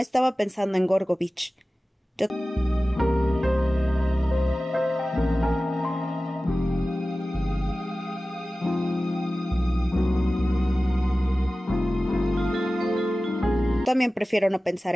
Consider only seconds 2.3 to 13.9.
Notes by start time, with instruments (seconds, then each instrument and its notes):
Already playing: reed electric piano G#3 A#3 C4 D#4 G4, string section D#5 G5 D#6
2.56 sub bass B1
2.95 sub bass C2, reed electric piano E3 A#3 C4, upright piano A#4, string section E5 A#5
2.99 reed electric piano C#4 G4
3.43 sub bass C2, upright piano C5
4.31 reed electric piano C5
4.74 upright piano C5, reed electric piano E5
4.99 reed electric piano G5
5.12 reed electric piano E3 A#3 C4
5.16 sub bass A#1, reed electric piano C#4 A#4
5.43 upright piano A#4, reed electric piano G#5
5.60 reed electric piano A#5
5.85 reed electric piano C6
6.44 sub bass F1, reed electric piano F3 G#3 C4 D#4, string section G#3 F5 G5 D#6
6.49 reed electric piano G4
7.34 sub bass G1
8.61 reed electric piano F3 G#3 C4 D#4
8.67 reed electric piano F4
9.51 sub bass B1
9.92 sub bass C2, reed electric piano F#3 A#3 C4 D#4, string section A#4 F#5 C6
9.97 reed electric piano F#4
10.38 sub bass C2
11.67 sub bass F1, reed electric piano G3 A3 C4, string section A4 F5 D#6
11.71 reed electric piano D#4 F4
12.08 sub bass G1, reed electric piano G3 A3 C4 D#4
12.13 reed electric piano F4
12.37 vibraphone F4
12.53 reed electric piano C4 A4, vibraphone F4 A4
12.81 reed electric piano A3 F4, vibraphone A4 C5
12.97 vibraphone F4 A4
13.24 reed electric piano G3 D#4, vibraphone F4
13.40 sub bass A#1, reed electric piano G#3 A#3 C4 C#4, upright piano G#4, string section A#4 A#5
13.45 reed electric piano F4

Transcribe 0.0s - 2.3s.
estaba pensando en Gorgovich. Yo